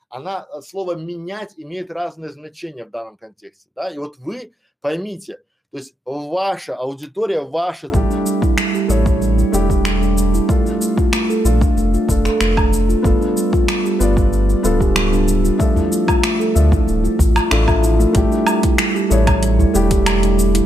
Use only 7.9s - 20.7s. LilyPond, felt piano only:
\new Staff \with { instrumentName = "Felt piano" } { \time 4/4 \tempo 4 = 94 <a d' e' g'>4. <a d' e' cis''>4 <a d' e' g'>8 r4 | <d' f' a'>4. <d' f' a'>4 <d' f' a'>4. | <b d' f' a'>4. <b d' f' d''>4 <b d' f' a'>8 r4 | <f d' a' e''>4. <f d' a' e''>4 r8 <d' e' f' a'>16 <f d' e''>8. |
<a d' e' g'>4. <a d' e' cis''>4 <a d' e' g'>8 r4 | }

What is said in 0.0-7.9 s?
она, э, слово «менять» имеет разное значение в данном контексте, да, и вот вы поймите, то есть ваша аудитория, ваша